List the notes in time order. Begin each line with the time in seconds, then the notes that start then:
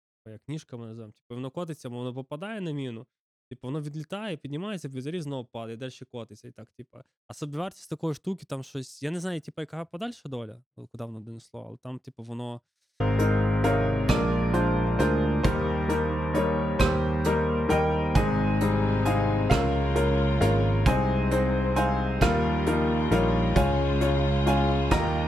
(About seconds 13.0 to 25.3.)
Already playing: G#1 G#2 G#3 C4 D#4 A#4 C5 F5
13.19 G#3 C4 D#4 A#4, closed hi-hat
13.64 C3 G#3 D#4 A#4 C#5 F5, closed hi-hat
14.08 A#1 A#2 G#3 D4 F4 A#4 D5, kick, cross-stick, closed hi-hat
14.53 G#3 D4 F4 C5, closed hi-hat
14.99 D2 G#3 D4 F4 G#4 A#4 C5, closed hi-hat
15.43 D#2 D#3 G3 A#3 D#4 G4 A#4 C5, kick, closed hi-hat
15.88 G3 A#3 D#4 A#4, closed hi-hat
16.34 G3 A#3 D#4 A#4 C#5, closed hi-hat
16.79 D#2 G4 C5, kick, cross-stick, closed hi-hat
17.24 G3 A#3 D#4 A#4, closed hi-hat
17.69 D#2 G3 A#3 D#4 A#4 D#5 G5, closed hi-hat
18.15 G#1 G#2 C3 D#3 G#3 C4 D#4 G#4 D#5 G#5, kick, closed hi-hat
18.61 G3 C4 D#4 G#4, closed hi-hat
19.05 G#3 C4 D#4 G#4 F5 G#5, closed hi-hat
19.50 C#2 C#3 F3 G#3 A#3 C#4 F4 A#4 C#5 F5, kick, cross-stick, closed hi-hat
19.95 G#3 C#4 F4 A#4, closed hi-hat
20.41 G#1 G#3 C#4 F4 A#4 C#5 F5, closed hi-hat
20.86 C2 C3 D#3 G#3 C4 D#4 C5 D#5 G#5, kick, closed hi-hat
21.31 G#3 C4 D#4 C5, closed hi-hat
21.75 G#3 C4 D#4 C5 F5 G#5, closed hi-hat
22.21 D#2 D#3 F3 G3 A#3 D#4 F4 A#4 F5, kick, cross-stick, closed hi-hat
22.66 G3 D#4 F4 A#4, closed hi-hat
23.11 A#1 G3 D#4 F4 A#4 C#5 F5, closed hi-hat
23.56 C#2 C#3 G#3 C#4 F4 C#5 F5 G#5, kick, closed hi-hat
24.01 G#3 C#4 F4 C#5, closed hi-hat
24.46 G#3 C#4 F4 C#5 F5 G#5, closed hi-hat
24.91 D#2 D#3 F3 G3 A#3 F4 G4 D#5 G5 A#5, kick, cross-stick, closed hi-hat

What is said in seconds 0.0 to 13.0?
як ніжками називаємо. Типу, воно котиться, воно попадає на міну, типу, воно відлітає, піднімається, підзаріз знову падає, далі котиться. І так, типу. А собівартість такої штуки, там щось. Я не знаю, типу, яка подальша доля, куди воно донесло, але там, типу, воно.